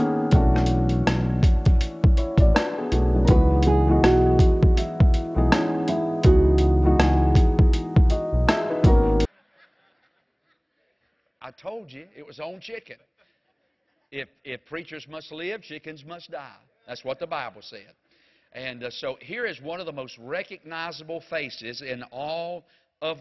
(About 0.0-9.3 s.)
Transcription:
Already playing: D#3 A#3 B3 C#4 G#4
0.31 B1 E3 A3 C#4 D4 F#4, kick, closed hi-hat
0.56 cross-stick
0.66 closed hi-hat
0.89 closed hi-hat
1.07 B1, cross-stick, closed hi-hat
1.43 kick, closed hi-hat
1.65 kick, closed hi-hat
1.81 closed hi-hat
2.04 kick
2.17 E4 C#5, closed hi-hat
2.38 A1 F#4 D5, kick, closed hi-hat
2.55 D4 B4, cross-stick, closed hi-hat
2.78 B3 G#4
2.92 B1 A3 F#4, closed hi-hat
3.15 F#3 D4
3.25 E3 G#3 B3 A#4, closed hi-hat
3.29 C#2 D#4 F#4 B4, kick
3.63 closed hi-hat
3.67 G#4
3.87 E3 G#3 B3 F#4 D#5
4.03 B1 F#4, cross-stick, closed hi-hat
4.39 kick, closed hi-hat
4.63 kick
4.77 E4, closed hi-hat
5.00 kick
5.14 closed hi-hat
5.35 B1 E3 G#3 B3 D#4 G#4
5.52 C#4, cross-stick, closed hi-hat
5.88 E4, closed hi-hat
6.23 C#2 E3 G#3 B3 D#4 F#4 G#4, kick, closed hi-hat
6.59 closed hi-hat
6.83 E3 G#3 B3 D#4 F#4
6.99 C#2 G#4, cross-stick, closed hi-hat
7.35 kick, closed hi-hat
7.59 kick
7.74 closed hi-hat
7.97 kick
8.10 F#4 D#5, closed hi-hat
8.33 B1
8.48 G#4 E5, cross-stick, closed hi-hat
8.70 D#4 B4
8.83 G#1 D#3 A#3 B3 C#4 F#4, kick, closed hi-hat
8.87 A#4
9.20 closed hi-hat

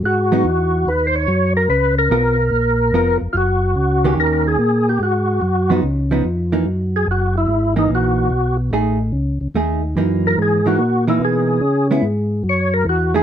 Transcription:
0.03 G#2 F#4
0.32 F#3 B3 D#4
0.45 E2
0.87 D#2 B4
1.07 C5
1.16 C#5
1.28 F#2
1.57 A#4
1.69 C#2 B4
1.98 A#4
2.10 B1 B3 F4 A#4
2.51 A#1
2.93 F1 B3 F4 A#4
3.21 F1
3.33 F#1 F4
3.37 F#4
3.75 C#2
4.04 D#3 A#3 C#4 G4
4.17 D#2 A#4
4.47 G#4
4.58 A#2
4.89 G4
5.00 G#2 F#4
5.42 F#2
5.70 F3 B3 D#4
5.83 C#2
6.11 F3 B3 D#4
6.24 F2
6.52 E3 A#3 D#4
6.65 F#2
6.96 G#4
7.07 F#1
7.11 F#4
7.38 E4
7.48 G#1
7.76 E3 A#3 D#4
7.89 A#1
7.95 F#4
8.30 B1
8.71 A1 A3 D#4 G#4
9.12 C#2
9.41 C#2
9.54 D#2 A3 D#4 G#4
9.96 F#2 E3 A#3 D#4
10.27 A#4
10.38 G#2
10.42 G#4
10.66 E3 A#3 D#4 F#4
10.79 A#2
11.08 E3 A#3 D#4 E4
11.20 B2
11.25 G#4
11.61 C#3
11.91 G#3 B3 E4
12.02 G#2
12.44 F#2
12.49 C#5
12.74 A#4
12.85 E2
12.89 F#4
13.14 A3 D#4 G#4

